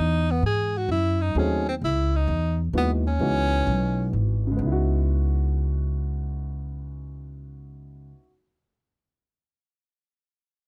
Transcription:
0.00 0.42 E2 medium
0.00 0.33 D#4 loud
0.31 0.45 B3 medium
0.43 0.88 G#2 medium
0.43 0.79 G#4 medium
0.77 0.91 F#4 medium
0.89 1.34 F#2 medium
0.89 1.23 E4 loud
1.21 1.36 D#4 medium
1.35 1.80 D#2 medium
1.35 1.64 F#3 medium
1.35 1.64 A3 medium
1.35 1.64 C4 medium
1.35 1.66 C#4 medium
1.35 1.65 D#4 medium
1.35 1.65 G#4 medium
1.69 1.75 C4 medium
1.81 2.27 C#2 medium
1.81 2.18 E4 medium
2.16 2.61 D#4 medium
2.27 2.73 E2 loud
2.73 3.19 D#2 loud
2.73 3.02 E3 medium
2.73 3.02 G#3 medium
2.73 3.03 B3 medium
2.73 3.03 D#4 medium
2.73 3.03 F#4 medium
2.78 2.91 B3 medium
3.07 4.10 C#4 loud
3.19 3.65 C#2 medium
3.19 4.50 E3 medium
3.19 4.50 G#3 medium
3.19 4.50 B3 medium
3.19 4.51 D#4 medium
3.19 4.51 F#4 medium
3.67 4.12 B1 medium
4.13 4.58 G#1 medium
4.47 8.04 C#3 medium
4.51 8.09 G#3 medium
4.57 8.12 C#2 medium
4.57 8.14 B3 medium
4.62 8.19 D#4 medium
4.67 8.24 E4 medium
4.72 8.29 F#4 medium

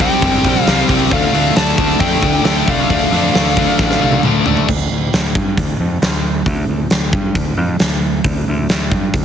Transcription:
0.00 0.22 C3 medium
0.00 0.23 G3 medium
0.00 0.23 C4 loud
0.00 0.62 G5 medium
0.00 kick medium
0.00 open hi-hat medium
0.22 0.38 G1 medium
0.22 0.44 C3 medium
0.22 0.44 G3 loud
0.22 0.45 C4 loud
0.22 kick loud
0.22 open hi-hat medium
0.45 0.60 A#1 medium
0.45 0.66 C3 loud
0.45 0.67 G3 loud
0.45 0.67 C4 loud
0.45 kick medium
0.45 open hi-hat medium
0.62 0.86 F5 medium
0.67 0.82 C2 loud
0.67 0.88 C3 medium
0.67 0.89 G3 medium
0.67 0.89 C4 medium
0.67 snare loud
0.67 open hi-hat medium
0.89 1.12 C2 loud
0.89 1.11 C3 medium
0.89 1.11 G3 medium
0.89 1.11 C4 medium
0.89 kick medium
0.89 open hi-hat medium
1.11 1.27 D2 loud
1.11 1.33 D3 loud
1.11 1.33 A3 loud
1.11 1.34 D4 loud
1.11 1.58 F5 medium
1.11 kick loud
1.11 open hi-hat medium
1.34 1.50 D2 medium
1.34 1.56 D3 medium
1.34 1.56 A3 loud
1.34 1.57 D4 loud
1.34 open hi-hat medium
1.56 1.72 D2 loud
1.56 1.78 D3 loud
1.56 1.78 A3 loud
1.56 1.79 D4 loud
1.56 2.00 A5 loud
1.56 snare loud
1.56 open hi-hat medium
1.78 1.94 D2 loud
1.78 2.00 D3 loud
1.78 2.01 A3 loud
1.78 2.02 D4 loud
1.78 kick medium
1.78 open hi-hat medium
2.00 2.16 F2 medium
2.00 2.21 D3 medium
2.00 2.22 A3 loud
2.00 2.23 D4 medium
2.00 2.42 G5 loud
2.00 kick loud
2.00 open hi-hat medium
2.22 2.38 D2 loud
2.22 2.43 D3 loud
2.22 2.44 A3 loud
2.22 2.45 D4 loud
2.22 kick medium
2.22 open hi-hat medium
2.44 2.61 D2 medium
2.44 2.66 D3 medium
2.44 2.67 A3 medium
2.44 2.67 D4 loud
2.44 2.67 G5 medium
2.44 snare loud
2.44 open hi-hat medium
2.67 2.83 C2 loud
2.67 2.89 D3 medium
2.67 2.89 A3 medium
2.67 2.90 D4 medium
2.67 4.21 F5 medium
2.67 kick medium
2.67 open hi-hat medium
2.90 3.05 D2 loud
2.90 3.10 D3 loud
2.90 3.11 A3 loud
2.90 3.11 D4 loud
2.90 kick loud
2.90 open hi-hat medium
3.12 3.28 F2 medium
3.12 3.33 D3 medium
3.12 3.33 A3 medium
3.12 3.34 D4 loud
3.12 open hi-hat medium
3.34 3.65 D2 medium
3.34 3.56 D3 loud
3.34 3.56 A3 loud
3.34 3.57 D4 loud
3.34 snare loud
3.34 open hi-hat medium
3.46 snare soft
3.56 3.78 D3 medium
3.56 3.78 A3 medium
3.56 3.79 D4 loud
3.56 kick medium
3.56 open hi-hat medium
3.79 3.94 A1 medium
3.79 4.00 D3 medium
3.79 4.00 A3 loud
3.79 4.01 D4 medium
3.79 kick loud
3.79 snare medium
3.91 snare medium
4.01 4.18 C2 medium
4.01 4.23 D3 loud
4.01 4.23 A3 loud
4.01 4.24 D4 loud
4.12 high tom medium
4.23 4.41 D2 medium
4.23 4.45 D3 medium
4.23 4.45 A3 loud
4.23 4.46 D4 medium
4.23 mid tom loud
4.46 4.62 D2 medium
4.46 4.67 D3 medium
4.46 4.67 A3 medium
4.46 4.68 D4 medium
4.46 floor tom medium
4.57 floor tom loud
4.68 4.89 D2 medium
4.68 kick medium
4.68 crash loud
4.91 5.12 D2 medium
5.13 5.34 D2 medium
5.13 snare loud
5.13 open hi-hat medium
5.35 5.56 G2 medium
5.35 kick medium
5.57 5.78 D2 medium
5.57 kick medium
5.57 open hi-hat soft
5.80 6.01 F2 medium
6.02 6.44 D2 medium
6.02 snare loud
6.02 open hi-hat medium
6.46 6.67 D2 medium
6.46 kick medium
6.46 open hi-hat soft
6.69 6.90 D2 medium
6.90 7.12 D2 medium
6.90 snare loud
6.90 open hi-hat medium
7.13 7.34 G2 medium
7.13 kick loud
7.35 7.56 D2 medium
7.35 kick medium
7.35 open hi-hat medium
7.57 7.79 F2 loud
7.79 8.22 D2 medium
7.79 snare loud
7.79 open hi-hat medium
8.24 8.46 D2 medium
8.24 kick loud
8.24 open hi-hat medium
8.48 8.69 D2 medium
8.69 8.91 D2 medium
8.69 snare loud
8.69 open hi-hat medium
8.91 9.13 G2 medium
8.91 kick medium
9.14 9.24 D2 medium
9.14 kick medium
9.14 open hi-hat soft

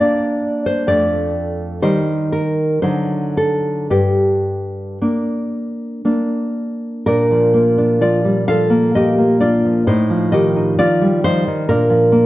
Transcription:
0.00 0.86 A#3 medium
0.00 0.86 D4 medium
0.00 0.64 D5 loud
0.66 0.90 C5 medium
0.87 1.80 F2 medium
0.87 1.79 A3 medium
0.87 1.80 D4 medium
0.87 1.79 D5 medium
1.82 2.79 D#3 medium
1.82 2.78 G3 medium
1.82 2.78 D#4 soft
1.82 2.30 C5 medium
2.32 2.81 A#4 medium
2.82 3.88 D3 medium
2.82 3.87 F#3 soft
2.82 3.87 D#4 soft
2.82 3.33 C5 medium
3.37 3.90 A4 medium
3.90 4.98 G2 medium
3.90 6.52 G4 medium
5.02 6.04 A#3 soft
5.02 6.04 D4 medium
6.05 7.03 A#3 soft
6.05 7.04 D4 soft
7.06 9.84 A#2 medium
7.06 7.77 D4 medium
7.06 7.99 A#4 medium
7.31 8.00 F3 soft
7.54 8.02 A#3 medium
7.78 8.49 D4 medium
8.01 8.47 F3 medium
8.01 8.24 F4 medium
8.01 8.47 D5 medium
8.25 9.41 G3 medium
8.48 8.93 F3 medium
8.48 8.93 A4 medium
8.48 8.94 F5 loud
8.70 9.17 A#3 medium
8.94 9.64 F3 medium
8.94 9.39 G4 medium
8.94 9.40 D#5 medium
9.18 9.88 A#3 medium
9.40 9.88 D4 medium
9.40 9.85 F4 medium
9.40 9.86 D5 medium
9.65 9.87 F3 soft
9.87 10.78 A2 medium
9.87 10.31 D#4 medium
9.87 10.32 C5 medium
10.10 10.77 F3 medium
10.32 11.46 D#3 medium
10.32 10.77 G4 medium
10.32 10.77 D#5 medium
10.56 11.24 D#4 medium
10.78 11.23 F3 medium
10.78 11.23 F4 medium
10.78 11.23 D5 loud
11.01 11.70 G3 medium
11.24 11.47 F3 medium
11.24 11.67 D#4 medium
11.24 11.68 C5 loud
11.47 11.70 D#3 medium
11.69 12.25 A#2 medium
11.69 12.25 D4 medium
11.69 12.25 A#4 medium
11.90 12.25 F3 medium
12.12 12.25 A#3 medium

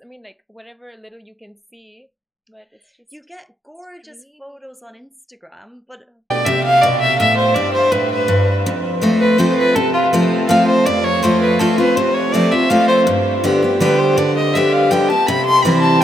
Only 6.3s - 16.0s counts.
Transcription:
6.30 6.44 B2 medium
6.30 6.47 D5 medium
6.45 7.16 C3 loud
6.45 6.63 E5 medium
6.63 6.84 F5 loud
6.82 7.18 B2 medium
6.82 7.00 D5 medium
7.00 7.18 E5 medium
7.18 7.54 A2 medium
7.18 7.36 E5 loud
7.36 7.56 C5 medium
7.55 8.25 G2 medium
7.55 7.73 D5 medium
7.74 7.93 C5 medium
7.92 8.27 A2 medium
7.92 8.10 B4 medium
8.11 8.53 B4 medium
8.28 8.63 G2 medium
8.66 9.36 F2 medium
9.02 9.37 F3 medium
9.02 9.37 A3 loud
9.02 9.38 C4 medium
9.02 9.38 F4 medium
9.20 9.40 B4 medium
9.38 9.74 F3 medium
9.38 9.74 A3 medium
9.38 9.74 C4 medium
9.38 9.74 F4 medium
9.38 9.57 C5 medium
9.58 9.77 B4 medium
9.76 10.46 C3 loud
9.76 9.93 A4 medium
9.93 10.05 F4 medium
10.13 10.48 F3 medium
10.13 10.48 A3 medium
10.13 10.48 C4 loud
10.13 10.48 F4 loud
10.48 10.84 F3 medium
10.48 10.84 A3 medium
10.48 10.85 C4 loud
10.48 10.85 F4 medium
10.48 10.66 F5 medium
10.67 10.88 C5 loud
10.86 11.56 F2 loud
10.86 11.06 D5 medium
11.04 11.25 C#5 loud
11.23 11.58 F3 medium
11.23 11.58 A3 medium
11.23 11.59 C4 medium
11.23 11.59 F4 medium
11.23 11.41 C5 medium
11.41 11.61 B4 medium
11.59 11.77 F3 medium
11.59 11.78 A3 medium
11.59 11.78 C4 medium
11.59 11.77 F4 loud
11.59 11.77 A4 medium
11.78 11.97 C4 medium
11.78 11.96 F4 medium
11.78 11.98 B4 loud
11.96 12.67 C3 medium
11.96 12.16 C5 medium
12.14 12.34 C#5 medium
12.33 12.51 F3 medium
12.33 12.52 A3 medium
12.33 12.52 C4 medium
12.33 12.51 F4 medium
12.33 12.53 D5 medium
12.52 12.70 C4 soft
12.52 12.69 F4 medium
12.52 12.71 E5 medium
12.70 13.05 F3 medium
12.70 13.05 A3 medium
12.70 13.06 C4 medium
12.70 13.06 F4 medium
12.70 12.87 F5 loud
12.88 12.99 C5 loud
13.07 13.77 G2 loud
13.44 13.62 D3 loud
13.44 13.62 G3 medium
13.44 13.62 B3 medium
13.44 13.61 G4 loud
13.62 13.80 B3 soft
13.62 13.80 G4 medium
13.80 14.16 D3 medium
13.80 14.16 G3 medium
13.80 14.16 B3 loud
13.80 14.16 G4 loud
13.80 14.00 B4 medium
13.99 14.19 C5 medium
14.17 14.54 D3 medium
14.17 14.36 D5 medium
14.36 14.55 D#5 medium
14.54 14.90 D3 medium
14.54 14.90 G3 medium
14.54 14.90 B3 medium
14.54 14.91 G4 medium
14.54 14.74 E5 medium
14.73 14.93 F5 medium
14.91 15.09 D3 medium
14.91 15.09 G3 medium
14.91 15.09 B3 medium
14.91 15.09 G4 loud
14.91 15.11 G5 medium
15.09 15.28 B3 soft
15.09 15.27 G4 medium
15.09 15.29 A5 medium
15.27 15.98 C3 loud
15.27 15.45 B5 medium
15.45 15.64 C6 loud
15.62 16.00 E3 medium
15.62 16.00 G3 medium
15.62 16.00 C4 medium
15.62 16.01 E4 medium
15.62 15.81 B5 loud
15.81 16.02 A5 medium

